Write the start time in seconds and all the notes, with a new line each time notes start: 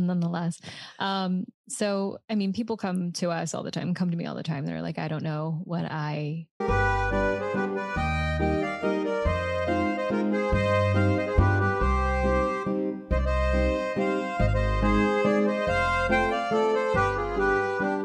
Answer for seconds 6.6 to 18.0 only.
6.68 G1 G4 B4
7.11 G3 B3 D4 G4 B4 D5
7.40 G#4 C5
7.54 G3 B3 D4 G4 B4
7.75 B4 D5
7.96 D#2 D#5 G5
8.39 G3 A#3 D#4 G4 D#5 G5
8.62 D5 F5
8.82 G3 A#3 D#4 G4 A#4 D#5
9.04 A#4 D5
9.24 F2 C5 D#5
9.66 G#3 C4 D#4 F4 C5 F5
9.97 C5 D#5
10.10 G#3 C4 D#4 F4 A#4
10.32 G#4 C5
10.52 G2 C5 D#5
10.94 G3 C4 D#4 G4 C5 F5
11.17 C5 D#5
11.26 G#4 C5
11.37 G2 G3 B3 D4 F4 G4 B4
11.60 G4 B4
11.80 C2 G4 C5
12.23 G3 C4 D#4 G4
12.66 G3 C4 D#4 G4
13.11 C2 C5 D#5
13.18 D5
13.26 C5 D#5
13.53 G3 C4 D#4 G4
13.96 G3 C4 D#4 G4 C5 F5
14.39 G#1 C5 D#5
14.46 F5
14.54 C5 D#5
14.82 G#3 C4 D#4 G#4 C5
15.24 G#3 C4 D#4 G#4 D5
15.46 C5 D#5
15.67 F1 C5 F5
16.09 A3 C4 F4 A4 C5 G5
16.31 D5 F5
16.51 A3 C4 F4 A4 D5
16.74 A4 C5
16.94 G1 G4 B4
17.16 F4 G#4
17.36 G3 B3 D4 G4 B4
17.79 G3 B3 D4 G4